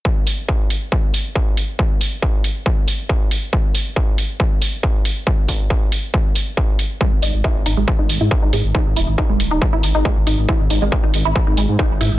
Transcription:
0.05 kick
0.27 open hi-hat
0.49 kick
0.70 open hi-hat
0.92 kick
1.14 open hi-hat
1.35 kick
1.57 open hi-hat
1.79 kick
2.01 open hi-hat
2.22 kick
2.44 open hi-hat
2.66 kick
2.88 open hi-hat
3.09 kick
3.31 open hi-hat
3.53 kick
3.75 open hi-hat
3.96 kick
4.18 open hi-hat
4.40 kick
4.62 open hi-hat
4.83 kick
5.05 open hi-hat
5.27 kick
5.48 kick, open hi-hat
5.70 kick
5.92 open hi-hat
6.14 kick
6.35 open hi-hat
6.57 kick
6.79 open hi-hat
7.01 G#3, kick
7.12 G#1
7.22 G#1 D#4, open hi-hat
7.34 G#1
7.44 E4, kick
7.56 G#1
7.66 G#1 D#4, open hi-hat
7.77 G#1 G#3
7.88 kick
7.99 G#1 D#4
8.09 G#1, open hi-hat
8.21 G#2 E4
8.31 kick
8.43 G#1 D#4
8.53 G#2 G#3, open hi-hat
8.64 G#1
8.75 D#4, kick
8.86 G#1
8.96 D#1 E4, open hi-hat
9.08 G#1
9.18 D#4, kick
9.30 D#1 G#3
9.40 D#1, open hi-hat
9.51 D#1 D#4
9.62 kick
9.73 G#1 E4
9.83 G#1, open hi-hat
9.95 G#1 D#4
10.05 G#3, kick
10.17 G#1
10.27 G#1 D#4, open hi-hat
10.38 G#1
10.49 E4, kick
10.60 G#1
10.70 G#1 D#4, open hi-hat
10.82 G#1 G#3
10.92 kick
11.04 G#1 D#4
11.14 G#1, open hi-hat
11.25 G#1 E4
11.36 kick
11.47 G#1 D#4
11.57 G#1 G#3, open hi-hat
11.69 G#2
11.79 D#4, kick
11.90 G#1
12.01 G#2 E4, open hi-hat
12.12 G#1

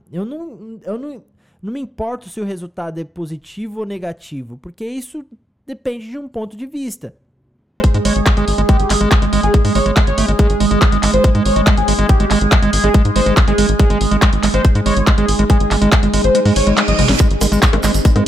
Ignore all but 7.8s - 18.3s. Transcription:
Already playing: G#3 D#4 G#4 D#5 G#5
7.84 kick, closed hi-hat
7.94 G#2 G#3, closed hi-hat
8.05 G#1 G#3 C#5, open hi-hat
8.16 G#1, closed hi-hat
8.26 G#3, kick, clap, closed hi-hat
8.37 G#1 G#3 G#4, closed hi-hat
8.48 G#1, open hi-hat
8.58 G#1 G#3, closed hi-hat
8.69 G#3 G4, kick, closed hi-hat
8.80 G#1, closed hi-hat
8.90 G#1 G#3, clap, open hi-hat
9.01 G#1 G#3, closed hi-hat
9.11 kick, clap, closed hi-hat
9.22 G#1 G#3, closed hi-hat
9.33 G#1 G#3, open hi-hat
9.43 G#1 G#4, closed hi-hat
9.54 G#3, kick, closed hi-hat
9.65 G#2 G#3, open hi-hat
9.75 G#1 G#3 C#5, open hi-hat
9.86 G#1 G#3, closed hi-hat
9.97 G#3, kick, clap, closed hi-hat
10.07 G#1 C#5, closed hi-hat
10.18 G#1 A3, open hi-hat
10.28 G#1 G#3, closed hi-hat
10.39 G#3 G#4, kick, closed hi-hat
10.50 G#1, closed hi-hat
10.60 G#1 G#3, open hi-hat
10.71 G#1 G#3, closed hi-hat
10.82 kick, clap, closed hi-hat
10.92 G#1 G#3, closed hi-hat
11.03 G#1 G#3, clap, open hi-hat
11.14 G#1 C5, closed hi-hat
11.24 G#3, kick, closed hi-hat
11.35 G#2 G#3, closed hi-hat
11.45 G#1 C#5, open hi-hat
11.56 G#1 G#3, closed hi-hat
11.67 G#3, kick, clap, closed hi-hat
11.77 G#1 G#4, closed hi-hat
11.88 G#1 G#3, open hi-hat
11.99 G#1 G#3, closed hi-hat
12.09 G4, kick, closed hi-hat
12.20 G#1 G#3, closed hi-hat
12.31 G#1 G#3, clap, open hi-hat
12.41 G#1, closed hi-hat
12.52 G#3, kick, clap, closed hi-hat
12.62 G#1 G#3, closed hi-hat
12.73 G#1, open hi-hat
12.84 G#1 G#3 G#4, closed hi-hat
12.94 G#3, kick, closed hi-hat
13.05 G#2, closed hi-hat
13.16 G#1 G#3 C5, open hi-hat
13.26 G#1 G#3, closed hi-hat
13.37 kick, clap, closed hi-hat
13.48 G#1 G#3 G#4, closed hi-hat
13.58 G#1 G#3, open hi-hat
13.69 G#1, closed hi-hat
13.80 G#3 G#4, kick, closed hi-hat
13.90 G#1 G#3, closed hi-hat
14.01 G#1, open hi-hat
14.11 G#1 G#3, closed hi-hat
14.22 G#3, kick, clap, closed hi-hat
14.33 G#1, closed hi-hat
14.43 G#1 G#3, clap, open hi-hat
14.54 G#1 G#3 C5, closed hi-hat
14.65 kick, closed hi-hat
14.75 G#2 G#3, closed hi-hat
14.86 G#1 G#3 C#5, open hi-hat
14.96 G#1, closed hi-hat
15.07 G#3, kick, clap, closed hi-hat
15.18 G#1 G#3 G#4, closed hi-hat
15.28 G#1, open hi-hat
15.39 G#1 G#3, closed hi-hat
15.50 G#3 G#4, kick, closed hi-hat
15.60 G#1, closed hi-hat
15.71 G#1 G#3, clap, open hi-hat
15.82 G#1 G#3, closed hi-hat
15.92 kick, clap, closed hi-hat
16.03 G#1 G#3, closed hi-hat
16.14 G#1 G#3, open hi-hat
16.24 G#1 C5, closed hi-hat
16.35 G#3, closed hi-hat, reverse cymbal
16.45 G#2 G#3, open hi-hat
16.56 G#1 C#5, open hi-hat
16.67 G#1 G#3, closed hi-hat
16.77 G#3, clap, closed hi-hat
16.88 G#1 D#5, closed hi-hat, high tom
16.99 G#1 G#3, open hi-hat, mid tom
17.09 G#1 G3, snare, closed hi-hat
17.20 G#3 C4 C5, kick, closed hi-hat, maracas
17.31 G#1, closed hi-hat
17.41 G#1 G#3, open hi-hat, high bongo, maracas
17.52 G#1 G#3, closed hi-hat, maracas
17.62 kick, clap, closed hi-hat, maracas
17.73 G#1 G#3, closed hi-hat, high bongo
17.83 G#1 G#3, clap, open hi-hat, maracas
17.94 G#1, closed hi-hat, maracas
18.05 G#3, kick, closed hi-hat, maracas
18.16 G#2 G#3 C4, closed hi-hat, high bongo

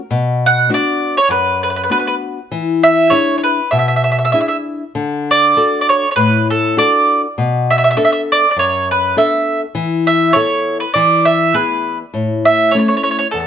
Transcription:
0.11 B2
0.46 F#5
0.69 B3 D4 F#4
0.74 D5
1.17 C#5
1.29 F#2 B4
1.63 B4
1.70 B4
1.76 B4
1.84 B4
1.90 B3 D4 F#4 B4
1.99 B4
2.07 B4
2.51 E3
2.83 E5
3.10 D4 E4 G#4 C#5
3.38 C#5
3.44 B4
3.71 B2 E5
3.79 E5
3.88 E5
3.96 E5
4.04 E5
4.12 E5
4.19 E5
4.25 E5
4.32 D4 E4 G#4 E5
4.41 E5
4.48 E5
4.95 D3
5.31 D5
5.56 D4 F#4 A4
5.81 D5
5.89 C#5
6.11 C#5
6.16 A2 B4
6.50 A4
6.77 D4 F#4 A4 D5
7.38 B2
7.71 E5
7.78 E5
7.84 E5
7.91 E5
7.97 B3 D4 A4 E5
8.05 E5
8.12 E5
8.32 D5
8.51 D5
8.56 F#2 C#5
8.91 B4
9.16 B3 D4 A4 E5
9.75 E3
10.07 E5
10.33 B3 E4 A4 C#5
10.80 B4
10.94 E3 D5
11.25 E5
11.54 B3 E4 G#4 B4
12.14 A2
12.45 E5
12.71 A3 C#4 E4 C#5
12.79 C#5
12.88 C#5
12.97 C#5
13.03 C#5
13.11 C#5
13.19 C#5
13.31 E2 A4
13.40 A4

